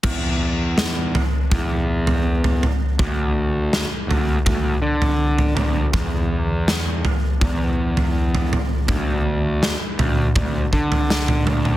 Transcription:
<<
  \new Staff \with { instrumentName = "Picked electric bass" } { \clef bass \time 4/4 \key d \mixolydian \tempo 4 = 81 e,2 e,2 | d,4. d,8 d,8 d4 d,8 | e,2 e,2 | d,4. d,8 d,8 d4 d,8 | }
  \new DrumStaff \with { instrumentName = "Drums" } \drummode { \time 4/4 <cymc bd tomfh>4 sn8 tomfh8 <bd tomfh>8. tomfh16 r16 tomfh16 tomfh8 | <bd tomfh>4 sn8 tomfh8 <bd tomfh>8. tomfh16 r16 tomfh16 tomfh8 | <bd tomfh>4 sn8 tomfh8 <bd tomfh>8. tomfh16 r16 tomfh16 tomfh8 | <bd tomfh>4 sn8 <tomfh toml>8 <bd tomfh>8 bd16 tomfh16 sn16 <tomfh toml>16 tomfh16 toml16 | }
>>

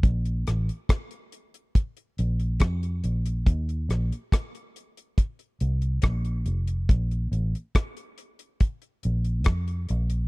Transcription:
<<
  \new Staff \with { instrumentName = "Fingered electric bass" } { \clef bass \time 4/4 \key ees \lydian \tempo 4 = 70 bes,,8 a,,16 r4. r16 bes,,8 f,8 bes,,8 | ees,8 bes,,16 r4. r16 c,8 bes,,8 f,,8 | bes,,8 a,,16 r4. r16 bes,,8 f,8 bes,,8 | }
  \new DrumStaff \with { instrumentName = "Drums" } \drummode { \time 4/4 <hh bd>16 hh16 <hh ss>16 hh16 <hh bd ss>16 hh16 hh16 hh16 <hh bd>16 hh16 hh16 hh16 <hh bd ss>16 hh16 hh16 hh16 | <hh bd>16 hh16 <hh ss>16 hh16 <hh bd ss>16 hh16 hh16 hh16 <hh bd>16 hh16 hh16 hh16 <hh bd ss>16 hh16 hh16 hh16 | <hh bd>16 hh16 hh16 hh16 <hh bd ss>16 hh16 hh16 hh16 <hh bd>16 hh16 hh16 hh16 <hh bd ss>16 hh16 hh16 hh16 | }
>>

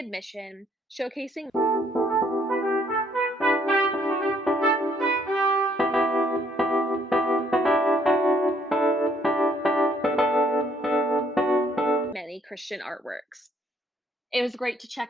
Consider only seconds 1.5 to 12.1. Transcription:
<<
  \new Staff \with { instrumentName = "Horn section" } { \time 4/4 \key g \lydian \tempo 4 = 113 a'8 r16 g'16 a'16 r8 b'16 g'8 a'16 r16 b'16 r16 b'16 r16 | g'8 r16 fis'16 g'16 r8 a'16 r8 b'8 g'8. r16 | r1 | r1 |
r1 | }
  \new Staff \with { instrumentName = "Tine electric piano" } { \time 4/4 \key g \lydian <b e' g'>8 r16 <b e' a'>16 r16 <b e' g'>4~ <b e' g'>16 r4 <d' e' g'>8~ | <d' e' g'>16 r16 <d' e' g'>8. r16 <d' e' g'>4~ <d' e' g'>16 r4 r16 | <b e' g'>16 <b e' g'>8. r8 <b e' g'>8. r16 <b e' g'>8 r16 <b e' fis'>16 <d' e' g'>8 | r16 <d' e' fis'>8. r8 <d' e' a'>8. r16 <d' e' g'>8 r16 <d' e' g'>8 r16 |
<b d' a'>16 <b d' a'>8. r8 <b d' a'>8. r16 <b d' fis'>8 r16 <b d' a'>8 r16 | }
>>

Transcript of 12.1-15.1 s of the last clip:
many Christian artworks. It was great to check